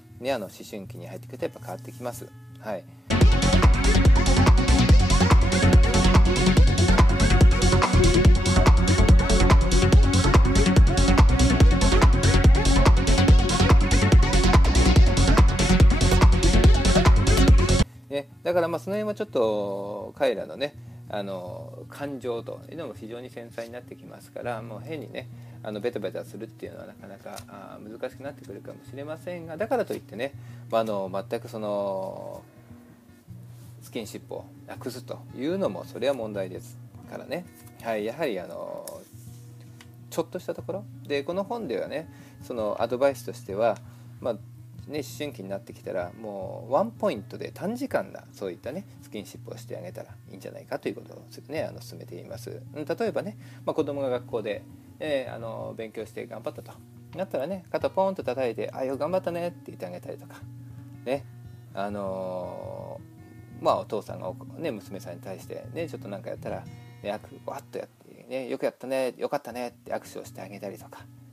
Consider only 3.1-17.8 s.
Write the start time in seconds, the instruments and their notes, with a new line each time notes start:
Already playing: synth texture F#3 B3, string section C#4 F#4 C#5 F#5
3.11 analog synth bass F#1, digital synth lead F#3, synth arpeggio sound A3, closed hi-hat
3.21 synth arpeggio sound F#3, digital synth lead A4, kick, closed hi-hat
3.32 analog synth bass F#1, digital synth lead C#4, synth arpeggio sound F#4, closed hi-hat
3.42 analog synth bass F#1, synth arpeggio sound A3, digital synth lead C#4, open hi-hat
3.53 analog synth bass F#1, synth arpeggio sound F#3, digital synth lead F#4, closed hi-hat
3.63 synth arpeggio sound F#3, digital synth lead C#4, kick, clap, closed hi-hat
3.74 analog synth bass G1, digital synth lead C#4, closed hi-hat
3.84 analog synth bass G1, digital synth lead A4, open hi-hat
3.95 analog synth bass G1, synth arpeggio sound F#3, digital synth lead C#4, closed hi-hat
4.05 digital synth lead C#4, kick, closed hi-hat
4.16 analog synth bass F#1, digital synth lead F#4, closed hi-hat
4.26 analog synth bass F#1, digital synth lead C#4, open hi-hat
4.37 analog synth bass F#1, synth arpeggio sound A3, digital synth lead C#4, closed hi-hat
4.47 synth arpeggio sound F#3, kick, clap, closed hi-hat
4.58 analog synth bass B1, digital synth lead C#4, synth arpeggio sound F#4, closed hi-hat
4.68 analog synth bass B1, synth arpeggio sound A3, digital synth lead C#4, open hi-hat
4.79 analog synth bass B1, synth arpeggio sound F#3, digital synth lead C#4, closed hi-hat
4.89 synth arpeggio sound F#3, digital synth lead C#5, kick, closed hi-hat
4.99 analog synth bass F#1, digital synth lead F#4, closed hi-hat
5.10 analog synth bass F#1, digital synth lead F#4, open hi-hat
5.20 analog synth bass F#1, synth arpeggio sound F#3, digital synth lead B4, closed hi-hat
5.31 digital synth lead F#4, kick, clap, closed hi-hat
5.41 analog synth bass F#1, digital synth lead F#4, closed hi-hat
5.52 analog synth bass F#1, digital synth lead C#5, open hi-hat
5.62 analog synth bass F#1, synth arpeggio sound A3, digital synth lead F#4, closed hi-hat
5.73 synth arpeggio sound F#3, digital synth lead F#4, kick, closed hi-hat
5.83 analog synth bass F#1, synth arpeggio sound F#4, digital synth lead B4, closed hi-hat
5.94 analog synth bass F#1, synth arpeggio sound A3, digital synth lead F#4, open hi-hat
6.04 analog synth bass F#1, synth arpeggio sound F#3, digital synth lead F#4, closed hi-hat
6.15 synth arpeggio sound F#3, kick, clap, closed hi-hat
6.25 analog synth bass F#1, digital synth lead F#4, closed hi-hat
6.36 analog synth bass F#1, digital synth lead F#4, open hi-hat
6.46 analog synth bass F#1, synth arpeggio sound F#3, digital synth lead F#4, closed hi-hat
6.57 digital synth lead C#5, kick, closed hi-hat
6.67 analog synth bass F#1, digital synth lead F#4, closed hi-hat
6.78 analog synth bass F#1, digital synth lead F#4, open hi-hat
6.88 analog synth bass F#1, synth arpeggio sound A3, digital synth lead B4, closed hi-hat
6.99 synth arpeggio sound F#3, digital synth lead F#4, kick, clap, closed hi-hat
7.09 analog synth bass G1, digital synth lead F#4, synth arpeggio sound F#4, closed hi-hat
7.20 analog synth bass G1, synth arpeggio sound A3, digital synth lead C#5, open hi-hat
7.30 analog synth bass G1, synth arpeggio sound F#3, digital synth lead F#4, closed hi-hat
7.41 synth arpeggio sound F#3, digital synth lead F#4, kick, closed hi-hat
7.51 analog synth bass F#1, digital synth lead B4, closed hi-hat
7.62 analog synth bass F#1, digital synth lead F#4, open hi-hat
7.72 analog synth bass F#1, synth arpeggio sound F#3, digital synth lead F#4, closed hi-hat
7.83 clap, open hi-hat
7.93 analog synth bass E1, digital synth lead F#4, closed hi-hat
8.04 analog synth bass E1, digital synth lead F#4, open hi-hat
8.14 analog synth bass E1, synth arpeggio sound A3, digital synth lead F#4, closed hi-hat
8.25 synth texture F#3 C#4, synth arpeggio sound F#3, digital synth lead F#4, kick, closed hi-hat
8.35 analog synth bass F#1, digital synth lead F#3, closed hi-hat
8.46 analog synth bass F#1, digital synth lead F#3, open hi-hat
8.56 analog synth bass F#1, synth arpeggio sound F#3, digital synth lead E4, closed hi-hat
8.67 digital synth lead F#3, kick, clap, closed hi-hat
8.77 analog synth bass F#1, digital synth lead F#3, closed hi-hat
8.88 analog synth bass F#1, digital synth lead F#4, open hi-hat
8.98 analog synth bass F#1, digital synth lead F#3, synth arpeggio sound A3, closed hi-hat
9.09 synth arpeggio sound F#3, digital synth lead F#3, kick, closed hi-hat
9.19 analog synth bass F#1, digital synth lead E4, synth arpeggio sound F#4, closed hi-hat
9.30 analog synth bass F#1, digital synth lead F#3, synth arpeggio sound A3, open hi-hat
9.40 analog synth bass F#1, synth arpeggio sound F#3, digital synth lead F#3, closed hi-hat
9.51 kick, clap, closed hi-hat
9.61 analog synth bass F#1, digital synth lead F#3, closed hi-hat
9.71 analog synth bass F#1, digital synth lead F#3, open hi-hat
9.82 analog synth bass F#1, synth arpeggio sound F#3, digital synth lead F#3, closed hi-hat
9.92 digital synth lead A4, kick, closed hi-hat
10.03 analog synth bass F#1, digital synth lead C#4, closed hi-hat
10.13 analog synth bass F#1, digital synth lead C#4, open hi-hat
10.24 analog synth bass F#1, synth arpeggio sound A3, digital synth lead F#4, closed hi-hat
10.34 synth arpeggio sound F#3, digital synth lead C#4, kick, clap, closed hi-hat
10.45 analog synth bass G1, digital synth lead C#4, synth arpeggio sound F#4, closed hi-hat
10.55 analog synth bass G1, synth arpeggio sound A3, digital synth lead A4, open hi-hat
10.66 analog synth bass G1, synth arpeggio sound F#3, digital synth lead C#4, closed hi-hat
10.76 synth arpeggio sound F#3, digital synth lead C#4, kick, closed hi-hat
10.87 analog synth bass F#1, digital synth lead F#4, closed hi-hat
10.97 analog synth bass F#1, digital synth lead C#4, open hi-hat
11.08 analog synth bass F#1, synth arpeggio sound F#3, digital synth lead C#4, closed hi-hat
11.18 kick, clap, closed hi-hat
11.29 analog synth bass B1, digital synth lead C#4, closed hi-hat
11.39 analog synth bass B1, digital synth lead C#4, open hi-hat
11.50 analog synth bass B1, synth arpeggio sound A3, digital synth lead C#4, closed hi-hat
11.60 synth arpeggio sound F#3, digital synth lead B4, kick, closed hi-hat
11.71 analog synth bass F#1, digital synth lead C#4, synth arpeggio sound F#4, closed hi-hat
11.81 analog synth bass F#1, synth arpeggio sound A3, digital synth lead C#4, open hi-hat
11.92 analog synth bass F#1, synth arpeggio sound F#3, digital synth lead A4, closed hi-hat
12.02 digital synth lead C#4, kick, clap, closed hi-hat
12.13 analog synth bass F#1, digital synth lead C#4, closed hi-hat
12.23 analog synth bass F#1, digital synth lead B4, open hi-hat
12.34 analog synth bass F#1, synth arpeggio sound F#3, digital synth lead C#4, closed hi-hat
12.44 digital synth lead C#4, kick, closed hi-hat
12.55 analog synth bass F#1, digital synth lead A4, closed hi-hat
12.65 analog synth bass F#1, digital synth lead C#4, open hi-hat
12.76 analog synth bass F#1, synth arpeggio sound A3, digital synth lead C#4, closed hi-hat
12.86 synth arpeggio sound F#3, kick, clap, closed hi-hat
12.97 analog synth bass F#1, digital synth lead C#4, synth arpeggio sound F#4, closed hi-hat
13.07 analog synth bass F#1, synth arpeggio sound A3, digital synth lead C#4, open hi-hat
13.18 analog synth bass F#1, synth arpeggio sound F#3, digital synth lead C#4, closed hi-hat
13.28 synth arpeggio sound F#3, digital synth lead C#5, kick, closed hi-hat
13.39 analog synth bass F#1, digital synth lead F#4, closed hi-hat
13.49 analog synth bass F#1, digital synth lead F#4, open hi-hat
13.60 analog synth bass F#1, synth arpeggio sound F#3, digital synth lead B4, closed hi-hat
13.70 digital synth lead F#4, kick, clap, closed hi-hat
13.81 analog synth bass G1, digital synth lead F#4, closed hi-hat
13.91 analog synth bass G1, digital synth lead C#5, open hi-hat
14.02 analog synth bass G1, synth arpeggio sound A3, digital synth lead F#4, closed hi-hat
14.12 synth arpeggio sound F#3, digital synth lead F#4, kick, closed hi-hat
14.22 analog synth bass F#1, synth arpeggio sound F#4, digital synth lead B4, closed hi-hat
14.33 analog synth bass F#1, synth arpeggio sound F#3, digital synth lead F#4, open hi-hat
14.43 analog synth bass F#1, synth arpeggio sound F#3, digital synth lead F#4, closed hi-hat
14.54 kick, clap, closed hi-hat
14.64 analog synth bass B1, digital synth lead F#4, closed hi-hat, zap
14.75 analog synth bass B1, digital synth lead F#4, open hi-hat
14.85 analog synth bass B1, synth arpeggio sound F#3, digital synth lead F#4, closed hi-hat
14.96 digital synth lead F#4, synth texture F#4, kick, closed hi-hat
15.06 analog synth bass F#1, digital synth lead F#3, closed hi-hat
15.17 analog synth bass F#1, digital synth lead F#3, open hi-hat
15.27 analog synth bass F#1, synth arpeggio sound A3, digital synth lead E4, closed hi-hat
15.38 digital synth lead F#3, synth arpeggio sound F#3, kick, clap, closed hi-hat
15.48 analog synth bass F#1, digital synth lead F#3, synth arpeggio sound F#4, closed hi-hat
15.59 analog synth bass F#1, synth arpeggio sound A3, digital synth lead F#4, open hi-hat
15.69 analog synth bass F#1, digital synth lead F#3, synth arpeggio sound F#3, closed hi-hat
15.80 digital synth lead F#3, synth arpeggio sound F#3, kick, closed hi-hat
15.90 analog synth bass F#1, digital synth lead E4, closed hi-hat
16.01 analog synth bass F#1, digital synth lead F#3, open hi-hat
16.11 analog synth bass F#1, digital synth lead F#3, synth arpeggio sound F#4, closed hi-hat
16.22 kick, clap, closed hi-hat
16.32 analog synth bass F#1, digital synth lead F#3, closed hi-hat
16.43 analog synth bass F#1, digital synth lead F#3, open hi-hat
16.53 analog synth bass F#1, digital synth lead F#3, synth arpeggio sound A3, closed hi-hat
16.64 synth arpeggio sound F#3, digital synth lead A4, kick, closed hi-hat
16.74 analog synth bass F#1, digital synth lead C#4, synth arpeggio sound F#4, closed hi-hat
16.85 analog synth bass F#1, synth arpeggio sound A3, digital synth lead C#4, open hi-hat
16.95 analog synth bass F#1, synth arpeggio sound F#3, digital synth lead F#4, closed hi-hat
17.06 synth arpeggio sound F#3, digital synth lead C#4, kick, clap, closed hi-hat
17.16 analog synth bass G1, digital synth lead C#4, closed hi-hat
17.27 analog synth bass G1, digital synth lead A4, open hi-hat
17.37 analog synth bass G1, digital synth lead C#4, synth arpeggio sound F#4, closed hi-hat
17.48 digital synth lead C#4, kick, closed hi-hat
17.58 analog synth bass F#1, digital synth lead F#4, closed hi-hat
17.69 analog synth bass F#1, digital synth lead C#4, open hi-hat
17.79 analog synth bass F#1, synth arpeggio sound A3, digital synth lead C#4, closed hi-hat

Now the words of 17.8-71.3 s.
ね、だからまあその辺はちょっと彼らのねあの感情というのも非常に繊細になってきますからもう変にねあのベタベタするっていうのはなかなかあ難しくなってくるかもしれませんがだからといってね、まあ、あの全くそのスキンシップをなくすというのもそれは問題ですからね、はい、やはりあのちょっとしたところ？でこの本ではねそのアドバイスとしては、まあ、ね、思春期になってきたらもうワンポイントで短時間なそういったねスキンシップをしてあげたらいいんじゃないかということをねあの進めています。例えばね、まあ、子供が学校で、えー、あの勉強して頑張ったと。なったらね肩ポンと叩いて「あよ頑張ったね」って言ってあげたりとか。ねあのー、まあお父さんが、ね、娘さんに対してねちょっと何かやったら、ね、わっとやって、ね、よくやったねよかったねって握手をしてあげたりとか。